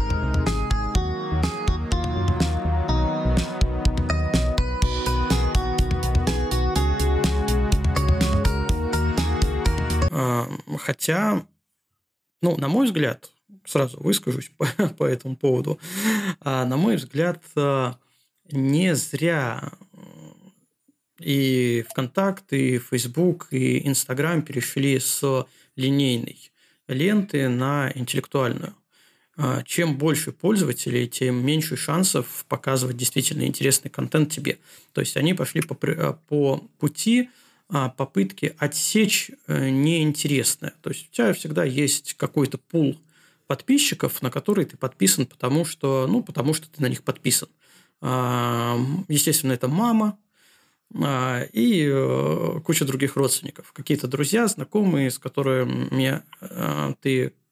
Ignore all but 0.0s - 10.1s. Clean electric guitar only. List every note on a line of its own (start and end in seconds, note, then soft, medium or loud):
0.00 0.43 A#4 loud
0.46 0.69 G#4 medium
0.71 0.93 G#4 medium
0.95 1.40 F#4 loud
1.44 1.68 G#4 medium
1.68 1.74 F#4 medium
1.92 2.89 F4 medium
2.89 4.30 D#4 medium
4.10 4.58 D#5 loud
4.58 5.03 B4 loud
5.07 5.31 B4 medium
5.31 5.54 G#4 medium
5.55 6.27 F#4 medium
6.27 6.51 G#4 medium
6.52 6.75 F#4 medium
6.76 7.69 G#4 medium
7.96 8.44 C#5 medium
8.45 8.92 A#4 medium
8.93 9.18 A#4 medium
9.17 9.63 G#4 medium
9.66 10.00 A#4 loud
10.02 10.07 C#5 medium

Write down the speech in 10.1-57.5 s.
Хотя, ну, на мой взгляд, сразу выскажусь по, по этому поводу. А, на мой взгляд, э, не зря и ВКонтакт, и Facebook, и Инстаграм перешли с линейной ленты на интеллектуальную. А, чем больше пользователей, тем меньше шансов показывать действительно интересный контент тебе. То есть они пошли по, э, по пути а, попытки отсечь э, неинтересное. То есть у тебя всегда есть какой-то пул подписчиков, на которые ты подписан, потому что, ну, потому что ты на них подписан. А, естественно, это мама а, и э, куча других родственников. Какие-то друзья, знакомые, с которыми а, ты